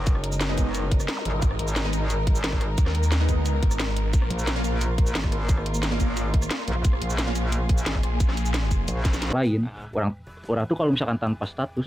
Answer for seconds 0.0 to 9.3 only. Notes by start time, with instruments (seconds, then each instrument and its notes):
Already playing: wobble bass F#1, string section G#3 D#4 A#4
0.07 kick, closed hi-hat, shaker
0.15 cross-stick
0.24 closed hi-hat
0.32 shaker
0.41 snare, closed hi-hat, shaker
0.49 synth stab G#3 B3 D#4
0.58 kick, closed hi-hat, shaker
0.75 closed hi-hat, shaker
0.91 kick, closed hi-hat
1.00 cross-stick, shaker
1.08 snare, closed hi-hat
1.17 zap
1.25 wobble bass G#1, closed hi-hat
1.42 detuned saw bass G#1, kick, closed hi-hat, shaker
1.51 cross-stick
1.59 wobble bass G#1, closed hi-hat
1.68 shaker
1.76 snare, closed hi-hat, shaker
1.85 synth stab G#3 B3 D#4
1.93 closed hi-hat, shaker
2.10 closed hi-hat, shaker
2.27 kick, closed hi-hat
2.35 shaker
2.44 wobble bass G#1, snare, closed hi-hat
2.52 kick, cross-stick
2.61 cross-stick, closed hi-hat
2.78 detuned saw bass D#2, kick, closed hi-hat, shaker
2.86 cross-stick, snare
2.95 closed hi-hat
3.03 shaker
3.12 snare, closed hi-hat, shaker
3.20 synth stab G#3 B3 D#4
3.29 kick, closed hi-hat, shaker
3.37 detuned saw bass D2
3.46 closed hi-hat, shaker
3.63 detuned saw bass G#1, kick, closed hi-hat
3.71 cross-stick, shaker
3.80 snare, closed hi-hat, shaker
3.97 closed hi-hat
4.13 detuned saw bass A#1, string section A#3 F4, kick, closed hi-hat, shaker
4.22 cross-stick
4.30 wobble bass A#1, closed hi-hat
4.39 shaker
4.47 snare, closed hi-hat, shaker
4.56 synth stab A#3 C#4 F4
4.64 closed hi-hat, shaker
4.81 closed hi-hat, shaker
4.98 kick, closed hi-hat
5.07 shaker
5.15 wobble bass G#1, snare, closed hi-hat
5.24 kick, cross-stick
5.32 cross-stick, closed hi-hat
5.49 kick, closed hi-hat, shaker
5.58 cross-stick
5.66 closed hi-hat
5.75 shaker
5.83 snare, closed hi-hat, shaker
5.91 synth stab A#3 C#4 F4
6.00 kick, closed hi-hat, shaker
6.17 closed hi-hat, shaker
6.34 kick, closed hi-hat
6.42 cross-stick, shaker
6.51 snare, closed hi-hat
6.68 wobble bass A#1, closed hi-hat
6.85 detuned saw bass A#1, string section G#4, kick, closed hi-hat, shaker
6.93 cross-stick
7.01 wobble bass A#1, closed hi-hat
7.10 shaker
7.18 snare, closed hi-hat, shaker
7.27 synth stab A#3 C#4 F4
7.35 closed hi-hat, shaker
7.52 closed hi-hat, shaker
7.69 kick, closed hi-hat
7.78 shaker
7.86 wobble bass G#1, snare, closed hi-hat
7.95 kick, cross-stick
8.03 detuned saw bass A#1, cross-stick, closed hi-hat
8.20 kick, closed hi-hat, shaker
8.29 cross-stick, snare
8.37 closed hi-hat, shaker
8.46 shaker
8.54 snare, closed hi-hat, shaker
8.71 kick, closed hi-hat, shaker
8.88 wobble bass A#1, closed hi-hat, shaker
9.05 kick, snare, closed hi-hat, shaker
9.13 snare, shaker
9.22 snare, closed hi-hat